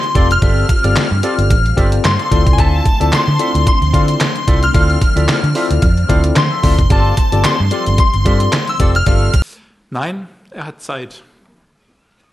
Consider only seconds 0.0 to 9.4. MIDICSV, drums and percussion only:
0, 0, Header, 1, 2, 480
1, 0, Start_track
1, 0, Key_signature, -1, "minor"
1, 0, Tempo, 540541
1, 372, Time_signature, 4, 2, 24, 8
1, 8367, End_track
2, 0, Start_track
2, 0, Title_t, "Drums"
2, 28, Note_on_c, 9, 42, 34
2, 117, Note_off_c, 9, 42, 0
2, 136, Note_on_c, 9, 36, 101
2, 136, Note_on_c, 9, 42, 89
2, 224, Note_off_c, 9, 36, 0
2, 224, Note_off_c, 9, 42, 0
2, 273, Note_on_c, 9, 42, 54
2, 362, Note_off_c, 9, 42, 0
2, 374, Note_on_c, 9, 36, 127
2, 375, Note_on_c, 9, 42, 95
2, 463, Note_off_c, 9, 36, 0
2, 463, Note_off_c, 9, 42, 0
2, 614, Note_on_c, 9, 36, 100
2, 614, Note_on_c, 9, 42, 90
2, 703, Note_off_c, 9, 36, 0
2, 703, Note_off_c, 9, 42, 0
2, 748, Note_on_c, 9, 42, 65
2, 837, Note_off_c, 9, 42, 0
2, 853, Note_on_c, 9, 39, 90
2, 856, Note_on_c, 9, 42, 108
2, 859, Note_on_c, 9, 38, 117
2, 942, Note_off_c, 9, 39, 0
2, 945, Note_off_c, 9, 42, 0
2, 948, Note_off_c, 9, 38, 0
2, 1093, Note_on_c, 9, 42, 78
2, 1182, Note_off_c, 9, 42, 0
2, 1231, Note_on_c, 9, 42, 61
2, 1320, Note_off_c, 9, 42, 0
2, 1336, Note_on_c, 9, 36, 120
2, 1336, Note_on_c, 9, 42, 92
2, 1425, Note_off_c, 9, 36, 0
2, 1425, Note_off_c, 9, 42, 0
2, 1472, Note_on_c, 9, 42, 37
2, 1561, Note_off_c, 9, 42, 0
2, 1575, Note_on_c, 9, 36, 100
2, 1578, Note_on_c, 9, 42, 79
2, 1664, Note_off_c, 9, 36, 0
2, 1667, Note_off_c, 9, 42, 0
2, 1706, Note_on_c, 9, 42, 67
2, 1795, Note_off_c, 9, 42, 0
2, 1815, Note_on_c, 9, 42, 79
2, 1816, Note_on_c, 9, 39, 91
2, 1822, Note_on_c, 9, 38, 117
2, 1904, Note_off_c, 9, 39, 0
2, 1904, Note_off_c, 9, 42, 0
2, 1910, Note_off_c, 9, 38, 0
2, 1949, Note_on_c, 9, 42, 38
2, 2037, Note_off_c, 9, 42, 0
2, 2056, Note_on_c, 9, 36, 100
2, 2058, Note_on_c, 9, 42, 81
2, 2145, Note_off_c, 9, 36, 0
2, 2147, Note_off_c, 9, 42, 0
2, 2189, Note_on_c, 9, 36, 100
2, 2190, Note_on_c, 9, 42, 52
2, 2278, Note_off_c, 9, 36, 0
2, 2279, Note_off_c, 9, 42, 0
2, 2294, Note_on_c, 9, 36, 123
2, 2295, Note_on_c, 9, 42, 93
2, 2383, Note_off_c, 9, 36, 0
2, 2383, Note_off_c, 9, 42, 0
2, 2535, Note_on_c, 9, 36, 102
2, 2535, Note_on_c, 9, 42, 87
2, 2624, Note_off_c, 9, 36, 0
2, 2624, Note_off_c, 9, 42, 0
2, 2671, Note_on_c, 9, 42, 61
2, 2760, Note_off_c, 9, 42, 0
2, 2774, Note_on_c, 9, 39, 81
2, 2777, Note_on_c, 9, 42, 102
2, 2780, Note_on_c, 9, 38, 114
2, 2863, Note_off_c, 9, 39, 0
2, 2865, Note_off_c, 9, 42, 0
2, 2869, Note_off_c, 9, 38, 0
2, 3014, Note_on_c, 9, 42, 78
2, 3102, Note_off_c, 9, 42, 0
2, 3154, Note_on_c, 9, 42, 61
2, 3242, Note_off_c, 9, 42, 0
2, 3257, Note_on_c, 9, 36, 124
2, 3258, Note_on_c, 9, 42, 94
2, 3345, Note_off_c, 9, 36, 0
2, 3347, Note_off_c, 9, 42, 0
2, 3393, Note_on_c, 9, 42, 37
2, 3481, Note_off_c, 9, 42, 0
2, 3495, Note_on_c, 9, 36, 95
2, 3499, Note_on_c, 9, 42, 76
2, 3584, Note_off_c, 9, 36, 0
2, 3588, Note_off_c, 9, 42, 0
2, 3624, Note_on_c, 9, 42, 66
2, 3713, Note_off_c, 9, 42, 0
2, 3732, Note_on_c, 9, 42, 80
2, 3733, Note_on_c, 9, 39, 97
2, 3739, Note_on_c, 9, 38, 112
2, 3821, Note_off_c, 9, 42, 0
2, 3822, Note_off_c, 9, 39, 0
2, 3828, Note_off_c, 9, 38, 0
2, 3868, Note_on_c, 9, 42, 38
2, 3957, Note_off_c, 9, 42, 0
2, 3975, Note_on_c, 9, 36, 101
2, 3976, Note_on_c, 9, 42, 84
2, 4064, Note_off_c, 9, 36, 0
2, 4065, Note_off_c, 9, 42, 0
2, 4108, Note_on_c, 9, 42, 54
2, 4197, Note_off_c, 9, 42, 0
2, 4213, Note_on_c, 9, 36, 119
2, 4214, Note_on_c, 9, 42, 91
2, 4302, Note_off_c, 9, 36, 0
2, 4302, Note_off_c, 9, 42, 0
2, 4349, Note_on_c, 9, 42, 39
2, 4438, Note_off_c, 9, 42, 0
2, 4453, Note_on_c, 9, 36, 105
2, 4454, Note_on_c, 9, 42, 88
2, 4542, Note_off_c, 9, 36, 0
2, 4543, Note_off_c, 9, 42, 0
2, 4589, Note_on_c, 9, 42, 58
2, 4678, Note_off_c, 9, 42, 0
2, 4692, Note_on_c, 9, 39, 80
2, 4694, Note_on_c, 9, 42, 106
2, 4698, Note_on_c, 9, 38, 109
2, 4781, Note_off_c, 9, 39, 0
2, 4783, Note_off_c, 9, 42, 0
2, 4787, Note_off_c, 9, 38, 0
2, 4831, Note_on_c, 9, 42, 37
2, 4919, Note_off_c, 9, 42, 0
2, 4930, Note_on_c, 9, 46, 74
2, 5019, Note_off_c, 9, 46, 0
2, 5066, Note_on_c, 9, 42, 62
2, 5155, Note_off_c, 9, 42, 0
2, 5170, Note_on_c, 9, 42, 99
2, 5172, Note_on_c, 9, 36, 114
2, 5259, Note_off_c, 9, 42, 0
2, 5261, Note_off_c, 9, 36, 0
2, 5305, Note_on_c, 9, 42, 37
2, 5394, Note_off_c, 9, 42, 0
2, 5411, Note_on_c, 9, 36, 92
2, 5413, Note_on_c, 9, 42, 81
2, 5500, Note_off_c, 9, 36, 0
2, 5502, Note_off_c, 9, 42, 0
2, 5539, Note_on_c, 9, 42, 67
2, 5628, Note_off_c, 9, 42, 0
2, 5646, Note_on_c, 9, 42, 76
2, 5647, Note_on_c, 9, 39, 86
2, 5653, Note_on_c, 9, 38, 117
2, 5735, Note_off_c, 9, 42, 0
2, 5736, Note_off_c, 9, 39, 0
2, 5742, Note_off_c, 9, 38, 0
2, 5892, Note_on_c, 9, 36, 101
2, 5892, Note_on_c, 9, 46, 85
2, 5981, Note_off_c, 9, 36, 0
2, 5981, Note_off_c, 9, 46, 0
2, 6025, Note_on_c, 9, 36, 93
2, 6026, Note_on_c, 9, 42, 52
2, 6114, Note_off_c, 9, 36, 0
2, 6115, Note_off_c, 9, 42, 0
2, 6130, Note_on_c, 9, 42, 98
2, 6131, Note_on_c, 9, 36, 126
2, 6219, Note_off_c, 9, 36, 0
2, 6219, Note_off_c, 9, 42, 0
2, 6368, Note_on_c, 9, 42, 86
2, 6371, Note_on_c, 9, 36, 101
2, 6457, Note_off_c, 9, 42, 0
2, 6459, Note_off_c, 9, 36, 0
2, 6503, Note_on_c, 9, 42, 62
2, 6592, Note_off_c, 9, 42, 0
2, 6608, Note_on_c, 9, 39, 89
2, 6610, Note_on_c, 9, 42, 104
2, 6614, Note_on_c, 9, 38, 115
2, 6697, Note_off_c, 9, 39, 0
2, 6699, Note_off_c, 9, 42, 0
2, 6703, Note_off_c, 9, 38, 0
2, 6847, Note_on_c, 9, 42, 73
2, 6936, Note_off_c, 9, 42, 0
2, 6983, Note_on_c, 9, 42, 59
2, 7072, Note_off_c, 9, 42, 0
2, 7088, Note_on_c, 9, 42, 97
2, 7091, Note_on_c, 9, 36, 122
2, 7176, Note_off_c, 9, 42, 0
2, 7179, Note_off_c, 9, 36, 0
2, 7224, Note_on_c, 9, 42, 38
2, 7313, Note_off_c, 9, 42, 0
2, 7331, Note_on_c, 9, 36, 92
2, 7333, Note_on_c, 9, 42, 79
2, 7420, Note_off_c, 9, 36, 0
2, 7422, Note_off_c, 9, 42, 0
2, 7460, Note_on_c, 9, 42, 67
2, 7549, Note_off_c, 9, 42, 0
2, 7569, Note_on_c, 9, 42, 79
2, 7570, Note_on_c, 9, 39, 85
2, 7576, Note_on_c, 9, 38, 105
2, 7658, Note_off_c, 9, 39, 0
2, 7658, Note_off_c, 9, 42, 0
2, 7664, Note_off_c, 9, 38, 0
2, 7703, Note_on_c, 9, 42, 37
2, 7792, Note_off_c, 9, 42, 0
2, 7811, Note_on_c, 9, 42, 86
2, 7813, Note_on_c, 9, 36, 99
2, 7900, Note_off_c, 9, 42, 0
2, 7901, Note_off_c, 9, 36, 0
2, 7948, Note_on_c, 9, 42, 54
2, 8036, Note_off_c, 9, 42, 0
2, 8049, Note_on_c, 9, 42, 91
2, 8051, Note_on_c, 9, 36, 122
2, 8137, Note_off_c, 9, 42, 0
2, 8140, Note_off_c, 9, 36, 0
2, 8291, Note_on_c, 9, 42, 90
2, 8292, Note_on_c, 9, 36, 105
2, 8367, Note_off_c, 9, 36, 0
2, 8367, Note_off_c, 9, 42, 0
2, 8367, End_track
0, 0, End_of_file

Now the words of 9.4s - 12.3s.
Nein, er hat Zeit.